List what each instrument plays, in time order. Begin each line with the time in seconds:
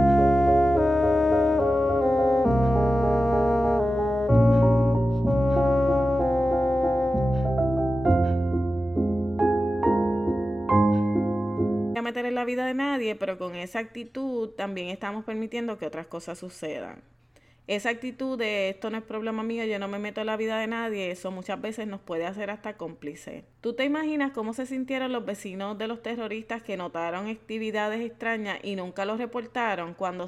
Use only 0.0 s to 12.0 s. Already playing: grand piano C#2, bassoon F4
0.17 grand piano G#4 C#5 F5
0.47 grand piano G#4 C#5 F5
0.75 bassoon D#4, grand piano G#4 C#5 F5
1.03 grand piano G#4 C#5 F5
1.31 grand piano G#4 C#5 F5
1.59 bassoon C#4, grand piano G#4 C#5 F5
1.89 grand piano G#4 C#5 F5
2.02 bassoon C4
2.17 grand piano G#4 C#5 F5
2.45 grand piano C2, bassoon A#3
2.75 grand piano G#4 D#5 G#5
3.02 grand piano G#4 D#5 G#5
3.31 grand piano G#4 D#5 G#5
3.63 grand piano G#4 D#5 G#5
3.79 bassoon G#3
3.97 grand piano G#4 D#5 G#5
4.29 grand piano A#1, bassoon C#4
4.61 grand piano G4 C#5 A#5
4.93 grand piano G4 C#5 A#5
5.24 grand piano C2, bassoon C#4
5.56 grand piano F4 F5 G#5
5.88 grand piano F4 F5 G#5
6.19 bassoon C4, grand piano F4 F5 G#5
6.51 grand piano F4 F5 G#5
6.83 grand piano F4 F5 G#5
7.14 grand piano C2
7.45 grand piano G4 E5 G5
7.58 grand piano E4 E5
7.77 grand piano G4 E5 G5
8.05 grand piano F2 F4 C5 F5
8.52 grand piano C4 F4
8.96 grand piano G#3 C4 F4
9.39 grand piano C4 F4 G#4 G#5
9.83 grand piano G#3 C4 F4 A#4 A#5
10.27 grand piano C4 F4
10.69 grand piano G#2 C5 G#5 C6
11.15 grand piano C4 F4
11.57 grand piano G#3 C4 F4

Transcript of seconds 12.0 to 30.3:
a meter en la vida de nadie, pero con esa actitud también estamos permitiendo que otras cosas sucedan esa actitud de esto no es problema mío, yo no me meto en la vida de nadie, eso muchas veces nos puede hacer hasta cómplice. ¿Tú te imaginas cómo se sintieron los vecinos de los terroristas que notaron actividades extrañas y nunca los reportaron cuando